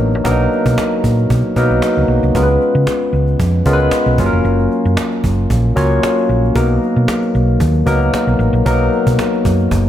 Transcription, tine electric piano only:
Already playing: F#3 A#3 B3 D4 D#4 A#4
0.24 F#3 A#3 B3 D4 A#4
0.31 D#4
1.56 F#3 A#3 B3 D#4 A#4
2.35 G#3 B3 C#4 F4 A#4
2.43 B4
3.66 G#3 B3 C#4 F4 A#4
3.73 B4
4.19 F#3 A#3 C#4 F4 G#4
4.26 A#4
5.76 F#3 A#3 C#4 F4 C#5
6.55 F#3 A#3 B3 D#4 A#4
7.86 F#3 A#3 B3 D#4 A#4
8.65 F#3 A#3 B3 D#4 A#4

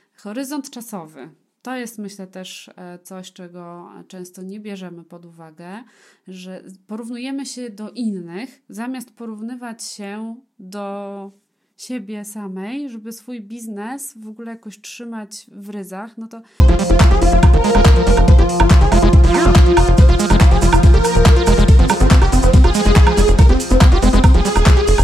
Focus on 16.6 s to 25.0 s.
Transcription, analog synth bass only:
16.68 F1
16.90 F1
17.11 F1
17.22 F1
17.32 F1
17.53 F1
17.75 D#1
18.07 F1
18.17 F1
18.39 G1
18.60 G1
18.81 F1
18.92 F1
19.02 F1
19.24 F1
19.45 F1
19.77 F1
19.88 F1
20.09 F1
20.30 F1
20.51 F1
20.62 F1
20.73 F1
20.94 F1
21.15 D#1
21.47 F1
21.58 F1
21.79 G1
22.00 G1
22.22 F1
22.32 F1
22.43 F1
22.64 F1
22.85 F1
23.17 F1
23.28 F1
23.49 F1
23.70 F1
23.92 F1
24.02 F1
24.13 F1
24.34 F1
24.56 D#1
24.88 F1
24.98 F1

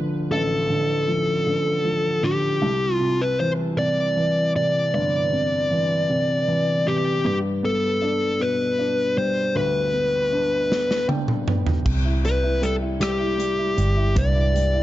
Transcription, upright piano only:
Already playing: D2 D3 F3
0.31 A1
0.70 D3
1.08 F3
1.47 D3
1.84 F3
2.23 D3
2.61 C2
3.00 C3
3.39 E3
3.78 C3
4.17 E3
4.55 C3
4.94 G1
5.32 C3
5.71 E3
6.09 C3
6.48 E3
6.86 C3
7.24 G2
7.63 B3
8.02 D4
8.40 B2
8.79 D4
9.16 G3
9.55 D2
9.94 B3
10.32 D4
10.70 B3
11.08 D4 G5
11.47 B3
11.85 C3
12.04 E4
12.24 G3
12.43 E4
12.62 G3
12.81 E4
13.00 G3
13.19 E4
13.38 G3
13.58 E4
13.77 G3
13.96 E4
14.15 G2
14.35 E4
14.54 G3
14.74 E4

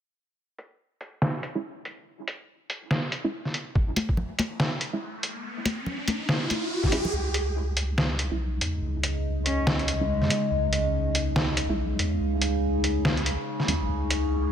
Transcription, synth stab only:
1.55 G#3 C#4 E4
3.24 G#3 C#4 E4
4.93 G#3 C#4 E4
6.92 G#3 C#4 E4
8.31 G#3 C#4 E4
10.01 G#3 C#4 E4
11.69 G#3 C#4 E4
13.68 G#3 C#4 E4

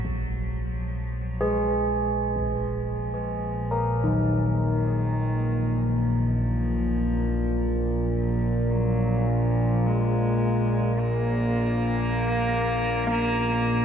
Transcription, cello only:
0.06 F3
2.35 F3
4.66 D#3
5.82 F3
8.12 F3
8.70 F#3
9.29 F3
9.87 G#3
11.00 A#3

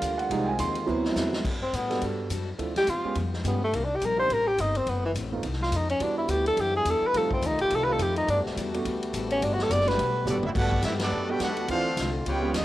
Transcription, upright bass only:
0.01 D2
0.30 C2
0.59 D#2
0.88 D2
1.16 E2
1.45 G2
1.73 A2
2.02 G2
2.30 F#2
2.58 D2
2.87 E2
3.04 muted upright bass stroke
3.15 F2
3.44 G2
3.73 C2
4.01 A#1
4.29 A1
4.58 G1
4.86 F#1
5.14 A1
5.43 C2
5.72 F2
6.00 E2
6.28 D2
6.57 F#2
6.85 E2
7.01 muted upright bass stroke
7.14 F2
7.30 muted upright bass stroke
7.42 D#2
7.51 C2
7.60 A1
7.70 C2
7.98 F2
8.28 G2
8.37 F#2
8.47 D2
8.56 E2
8.85 D2
9.14 A1
9.41 G1
9.70 F#1
9.98 B1
10.25 A1
10.35 G1
10.45 F#1
10.55 G1
10.82 G2
11.12 F#2
11.39 E2
11.68 D2
11.97 C2
12.26 C#2
12.54 D#2

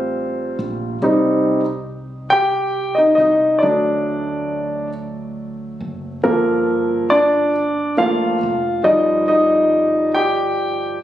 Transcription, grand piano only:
Already playing: G3 A3 C4 F4 C5
1.02 G3 C4 D#4
2.30 G4 G5
2.95 D#4 D#5
3.15 D#5
3.19 D#4
3.59 F#3 A3 D5
3.63 D4
6.23 F3 A#3 A4 A#4
7.10 D4 D5
7.97 F3 A3 A#3 F4 F5
8.84 F3 G3 D#4 D5 D#5
9.28 D#4 D#5
10.14 G4 G5

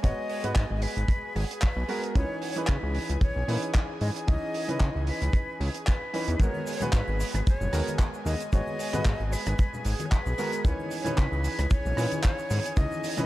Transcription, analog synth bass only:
0.04 G#1
0.44 G#2
0.56 G#2
0.71 G#1
0.97 G#1
1.36 G#1
1.76 B1
2.15 C#2
2.69 C#3
2.83 C#2
3.10 C#2
3.21 B1
3.36 B1
3.48 A#2
4.01 G#2
4.28 C#2
4.69 C#3
4.80 C#3
4.95 C#2
5.22 C#2
5.60 C#2
6.28 E2
6.40 G#1
6.93 G#2
7.08 G#1
7.34 G#1
7.47 F#1
7.61 F#1
7.73 D#2
8.26 D#2
8.53 G#1
8.94 G#2
9.05 G#2
9.20 G#1
9.47 G#1
9.85 G#1
10.26 B1
10.65 C#2
11.18 C#3
11.32 C#2
11.59 C#2
11.71 B1
11.86 B1
11.97 A#2
12.51 G#2
12.77 C#2
13.18 C#3

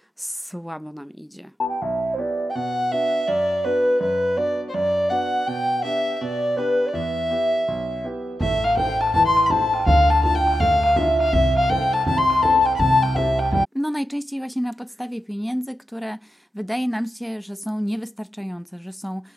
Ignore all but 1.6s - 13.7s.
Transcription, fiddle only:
2.50 G5
2.55 F#5
2.92 E5
3.28 D5
3.64 B4
4.00 B4
4.37 D5
4.69 C5
4.74 D5
5.10 F#5
5.47 G5
5.84 E5
6.16 E5
6.22 D5
6.58 B4
6.88 D5
6.94 E5
8.41 E5
8.64 F5
8.77 G5
9.01 A5
9.14 A5
9.26 C6
9.46 B5
9.50 A5
9.87 F5
10.10 A5
10.24 A5
10.35 G5
10.60 F5
10.96 E5
11.20 F5
11.33 E5
11.57 F5
11.70 G5
11.93 A5
12.07 A5
12.18 C6
12.43 A5
12.61 A5
12.66 G5
12.76 A5 B5
13.02 G5
13.16 E5
13.39 G5
13.53 G5

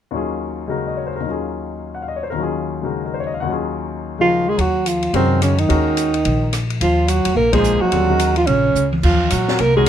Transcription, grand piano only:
0.11 D#2 D#3 F#3 C#4 F4
0.16 G#4
0.67 C#3 G#3 D#4 F#4 A#4
0.87 D#5
0.97 C#5
1.06 C5
1.16 A#4
1.20 D#2 D#3
1.24 F#3 C#4
1.29 F4 G#4
1.95 F#5
2.02 F5
2.08 D#5
2.16 C#5
2.23 C5
2.30 D#2 D#3 A#4
2.36 F#3 C#4
2.41 F4 G#4
2.82 C#3 G#3 D#4 F#4 A#4
3.06 A#4
3.14 C5
3.20 C#5
3.27 D#5
3.34 F5
3.40 D#2 D#3 F#5
3.46 F#3 C#4
3.51 F4 G#4
4.18 C#3 G#3 D#4 F#4 A#4
5.14 D#3 G#3 C#4 F#4 A#4
5.69 D#3 G#3 C#4 F#4 A#4
7.53 F3 A#3 D#4 G#4 C5
7.93 D3 G3 C4 F4 A4
8.10 D#3 G#3 C#4 F#4 A#4
9.49 F#3 C4 F4 A#4 C#5
9.77 D#3 G#3 C#4 F#4 A#4

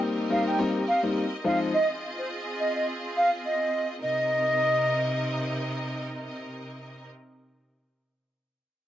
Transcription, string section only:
Already playing: C4 G4 A#4 D#5
1.45 F4 G#4
4.02 C3 C4 D#4 A#4 D#5

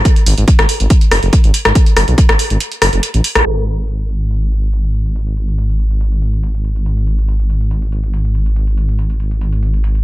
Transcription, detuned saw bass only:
0.26 G#1
0.37 G#1
0.59 G#1
0.80 G#1
1.12 F#1
1.23 F#1
1.44 G#1
1.65 G#1
1.97 F#1
2.08 B1
2.29 G#1
2.50 G#1
2.82 F#1
2.93 F#1
3.14 A1
3.35 A1
3.45 G#1

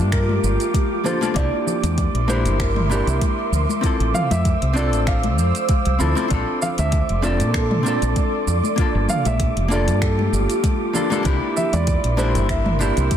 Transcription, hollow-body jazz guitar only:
Already playing: A#3 D4 F4 A5
1.04 A#3 D4 F4 A4
1.21 A#3 D4 F4 A4
1.34 A#3 D4 E4
1.39 G4
2.28 A#3 D4 E4 G4
2.89 A#3 D4 E4 G4
3.81 C4 E4 F4
3.86 A4
4.73 C4 D4 F4
4.79 A4
5.99 C4 E4 F4 A4
6.15 C4 E4 F4 A4
6.28 C4 D4 F4
6.33 A4
7.22 C4 D4 F4 A4
7.83 C4 D4 F4
7.88 A4
8.76 A#3 D4 F4
8.81 A4
9.68 A#3 D4 F4
9.73 A4
10.93 A#3 D4 F4 A4
11.10 A#3 D4 F4 A4
11.23 A#3 D4 E4
11.28 G4
12.17 A#3 D4 E4 G4
12.79 A#3 D4 E4 G4

